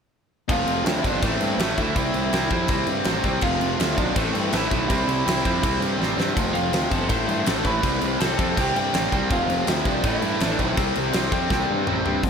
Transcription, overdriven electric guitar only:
0.50 F4 F5
0.86 E4 E5
1.03 D4 D5
1.23 C4 C5
1.59 E4 E5
1.78 E4 E5
3.43 F4 F5
3.79 E4 E5
3.97 D4 D5
4.17 C4 C5
4.52 E4 E5
4.69 E4 E5
6.54 F4 F5
6.91 A4 A5
7.09 C5 C6
7.64 B4 B5
8.20 A4 A5
8.56 G4 G5
8.76 G4 G5
9.31 F4 F5
9.69 E4 E5
9.87 D4 D5
10.07 E4 E5
10.42 D4 D5
10.59 C4 C5

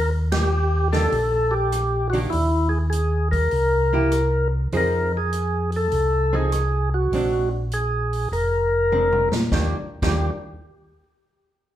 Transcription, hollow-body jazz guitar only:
0.93 D#3 A#3 D4 G4
2.13 D#3 A#3 D4 G4
3.93 A#3 E4 G4
4.73 F3 C4 D#4 G#4
6.33 F3 C4 D#4 G#4
7.13 G#3 C4 D4
8.92 G#3 C4 D4
9.52 D#3 G3 A#3 D4
10.02 D#3 G3 A#3 D4

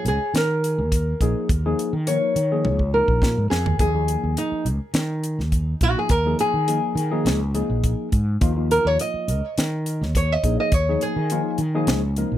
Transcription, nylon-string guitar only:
0.08 G#4
0.37 A#4
2.07 C#5
2.94 A#4
3.50 G#4
3.80 G#4
4.38 D#4
5.83 F#4
5.99 G#4
6.11 A#4
6.41 G#4
8.71 A#4
8.87 C#5
9.01 D#5
10.17 C#5
10.32 D#5
10.60 D#5
10.74 C#5
11.02 G#4

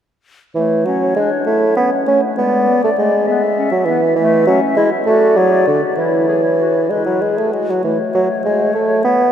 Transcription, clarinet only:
0.56 A3
0.86 C#4
1.17 D4
1.47 E4
1.77 C#4
2.07 A3
2.38 G#3
2.69 B3
2.98 A3
3.29 B3
3.58 C#4
3.88 B3
4.18 A3
4.47 C#4
4.77 E4
5.06 F#4
5.37 G#4
5.67 F#4
5.97 E4
6.28 G#4
6.60 F#4
6.92 E4
7.22 G#4
7.52 F#4
7.84 A3

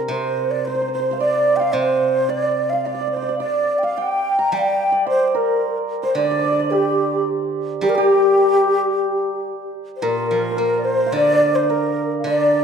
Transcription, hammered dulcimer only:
Already playing: G4 A#4 C5
0.11 C5
0.67 C5
0.75 C5
0.81 C5
0.88 C5
0.95 C5
0.99 C5
1.11 C5 F5
1.20 D5
1.57 G5
1.61 F5
1.73 C5
2.29 D5
2.73 F5
2.86 D5
2.95 D5
3.01 D5
3.07 D5
3.16 D5
3.22 D5
3.29 D5
3.40 D5
3.83 F5
3.98 G5
4.39 A#5
4.53 G5
4.92 D5
5.07 C5
5.35 A#4
6.03 C5
6.18 D5
6.24 D5
6.31 D5
6.39 D5
6.45 D5
6.52 D5
6.60 D5
6.72 G4
7.82 G4 A#4
7.98 G4
10.02 A#4
10.51 C5
10.57 A#4
11.06 F5
11.16 D5
11.70 A#4
12.27 D5

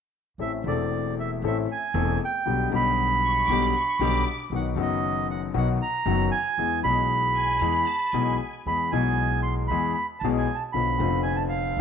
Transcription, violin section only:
3.24 C#6
3.48 D6
3.62 B5
3.76 C#6
4.01 D6
7.36 G#5
7.61 B5
7.88 A5
8.14 G#5

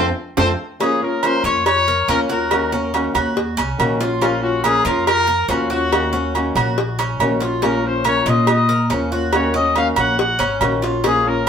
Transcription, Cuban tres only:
0.37 C4 F4 A4
0.80 C#4
1.24 A#4
1.44 F4
1.88 A#4
2.08 C#4
2.29 F#4
2.72 C#4
3.15 F#4
3.57 C#4
4.01 F4
4.21 C#4
4.64 A#4
4.85 F4
5.27 A#4
5.49 C#4
5.70 F#4
6.13 C#4
6.56 F#4
6.99 C#4
7.40 F4
7.62 C#4
8.04 A#4
8.26 F4
8.69 A#4
8.90 C#4
9.12 F#4
9.54 C#4
9.96 F#4
10.39 C#4
10.82 F4
11.04 C#4

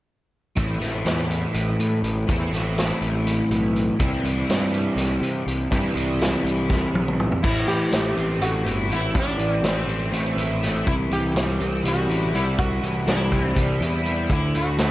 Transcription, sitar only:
7.43 E4
7.68 G4
8.42 F#4
8.93 E4
9.19 D4
9.68 C4
10.87 E4
11.13 G4
11.88 F#4
12.35 E4
12.59 F#4
13.08 E4
14.32 E4
14.57 F#4

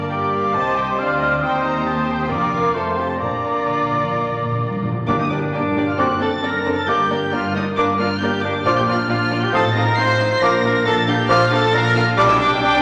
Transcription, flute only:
Already playing: D6
0.11 D6
0.99 F6
1.42 D#6
2.31 D6
2.75 C6
3.20 D6
5.08 D6
5.99 D6
6.89 D6
7.77 D6
8.66 D6
9.54 D#6
10.43 D6
11.29 D6
12.18 D6

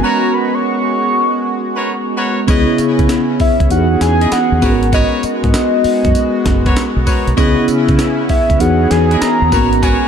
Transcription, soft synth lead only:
0.03 A#5
0.34 B5
0.54 C#6
3.41 E5
3.71 F#5
4.02 G#5
4.33 F#5
4.94 D#5
5.24 D#5
8.30 E5
8.60 F#5
8.90 G#5
9.21 A#5
9.82 G#5

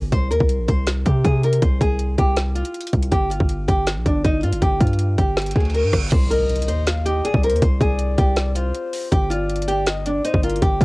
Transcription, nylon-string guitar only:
0.12 C5
0.30 A#4
0.68 C5
1.05 G4
1.24 G#4
1.44 A#4
1.62 C5
1.81 G#4
2.18 G4
2.55 F4
3.12 G4
3.30 F4
3.68 G4
4.07 D4
4.24 D#4
4.43 F4
4.62 G4
4.80 F4
5.18 G4
5.56 G#4
5.74 A#4
6.12 C5
6.31 A#4
6.68 C5
7.05 G4
7.24 G#4
7.44 A#4
7.62 C5
7.81 G#4
8.18 G4
8.55 F4
9.12 G4
9.30 F4
9.68 G4
10.07 D4
10.24 D#4
10.43 F4
10.62 G4
10.81 F4

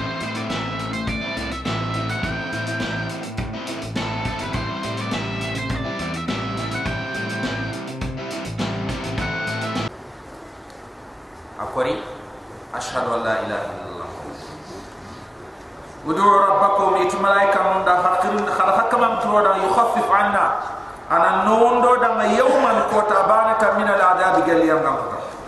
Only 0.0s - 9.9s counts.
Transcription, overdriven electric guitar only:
Already playing: A2 E3 A3 C4 E4
0.21 E3 A3 C4 E4
0.35 A3 C4 E4
0.49 A2 E3 A3 C4 E4
0.93 muted overdriven electric guitar stroke
1.21 A3 C4 E4
1.36 E3 A3 C4 E4
1.52 muted overdriven electric guitar stroke
1.65 A2 E3 A3 C4 E4
1.95 E3 A3 C4 E4
2.09 A3 C4 E4
2.23 A2 E3 A3 C4 E4
2.53 E3 A3 C4 E4
2.67 A3 C4 E4
2.81 A2 E3 A3 C4 E4
3.25 muted overdriven electric guitar stroke
3.54 A3 C4 E4
3.68 E3 A3 C4 E4
3.83 muted overdriven electric guitar stroke
3.97 A2 E3 A3 C4 E4
4.26 E3 A3 C4 E4
4.40 A3 C4 E4
4.55 C3 E3 G3 C4 E4
4.83 E3 G3 C4 E4
4.98 G3 C4 E4
5.12 C3 E3 G3 C4 E4
5.56 muted overdriven electric guitar stroke
5.85 G3 C4 E4
5.99 E3 G3 C4 E4
6.13 muted overdriven electric guitar stroke
6.28 C3 E3 G3 C4 E4
6.57 E3 G3 C4 E4
6.72 G3 C4 E4
6.86 C3 E3 G3 C4 E4
7.14 E3 G3 C4 E4
7.28 G3 C4 E4
7.43 C3 E3 G3 C4 E4
7.88 muted overdriven electric guitar stroke
8.17 G3 C4 E4
8.31 E3 G3 C4 E4
8.45 muted overdriven electric guitar stroke
8.59 C3 E3 G3 C4 E4
8.89 E3 G3 C4 E4
9.04 G3 C4 E4
9.19 A2 E3 A3 C4 E4
9.47 E3 A3 C4 E4
9.63 A3 C4 E4
9.77 A2 E3 A3 C4 E4

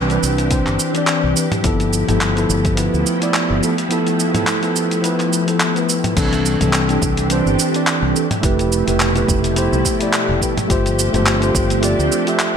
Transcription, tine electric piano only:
0.09 E3 C4 D4
0.13 B4
0.49 E3 C4 D4 C5
0.94 E3 C4 D4 D5
1.34 E3 C4 D4 B4
1.62 F3 B3 E4 A4
2.07 F3 B3 E4 A4
2.35 F3 B3 E4 A4
2.75 F3 B3 E4 B4
3.19 F3 B3 E4 D5
3.60 F3 B3 E4
3.64 A4
3.89 F3 B3 E4 A4
4.32 F3 B3 E4 A4
4.61 F3 B3 E4 A4
5.02 F3 B3 E4
5.06 B4
5.46 F3 B3 E4 A4
5.74 F3 B3 E4 B4
6.15 E3 C4 D4 A4
6.59 E3 C4 D4 A4
6.88 E3 C4 D4 A4
7.28 E3 C4 D4
7.32 C5
7.72 E3 C4 D4 D5
8.13 E3 C4 D4 A4
8.41 A3 E4 G4 B4
8.85 A3 E4 G4 B4
9.14 A3 E4 G4 B4
9.55 A3 E4 G4 C5
9.99 A3 E4 G4 D5
10.40 A3 E4 G4 B4
10.68 A3 F4 G4 C5
11.12 A3 F4 G4 C5
11.40 A3 F4 G4 C5
11.81 A3 F4 G4
11.85 D5
12.25 A3 F4 G4
12.29 E5

